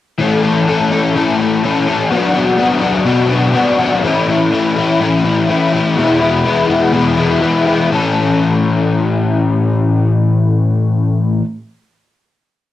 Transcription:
overdriven electric guitar
0.18 A2 E3 A3 C#4 A4
0.43 A3 C#4 A4
0.67 E3 A3 C#4 A4
0.92 A3 C#4 A4
1.15 A2 E3 A3 C#4 A4
1.38 A3 C#4 A4
1.63 E3 A3 C#4 A4
1.87 A3 C#4 A4
2.10 B2 F#3 B3 D4 F#4
2.33 B3 D4 F#4
2.57 F#3 B3 D4 F#4
2.81 B3 D4 F#4
3.04 B2 F#3 B3 D4 F#4
3.28 B3 D4 F#4
3.53 F#3 B3 D4 F#4
3.79 B3 D4 F#4
4.03 A2 E3 A3 C#4 E4
4.27 A3 C#4 E4
4.51 E3 A3 C#4 E4
4.76 A3 C#4 E4
5.00 A2 E3 A3 C#4 E4
5.24 A3 C#4 E4
5.49 E3 A3 C#4 E4
5.73 A3 C#4 E4
5.97 E2 B2 E3 G#3 B3 E4
6.20 E3 G#3 B3 E4
6.44 E3 G#3 B3 E4
6.68 E3 G#3 B3 E4
6.93 E2 B2 E3 G#3 B3 E4
7.17 E3 G#3 B3 E4
7.40 E3 G#3 B3 E4
7.65 E3 G#3 B3 E4
7.90 A2 E3 A3 C#4
7.94 A4

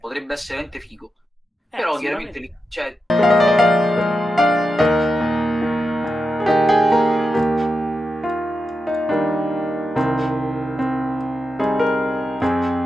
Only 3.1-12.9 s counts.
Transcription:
grand piano
Already playing: A#2 F3 A#4 C5 D5 D#5
3.19 G#3 F5
3.30 D#5
3.40 D5
3.48 D#5
3.58 F3 D5 F5
3.98 G#3
4.38 D4 D5 F5
4.79 D#2 A#4 D#5
5.21 A#2
5.62 D#3
6.04 A#2
6.40 G#4
6.46 D#3 G4 D#5
6.69 G#4 G5
6.92 A#3 A#5
7.34 D#2 A#3 G4
8.23 F4
8.87 D#4
9.09 D#3 G3 A#3 D4
9.96 C2 D#3 C4
10.79 C4
11.59 G3 C4 D#4 G#4
11.79 A#4
12.41 F2 C4 G#4

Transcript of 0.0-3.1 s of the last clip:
potrebbe essere veramente figo. Eh, però chiaramente cioè,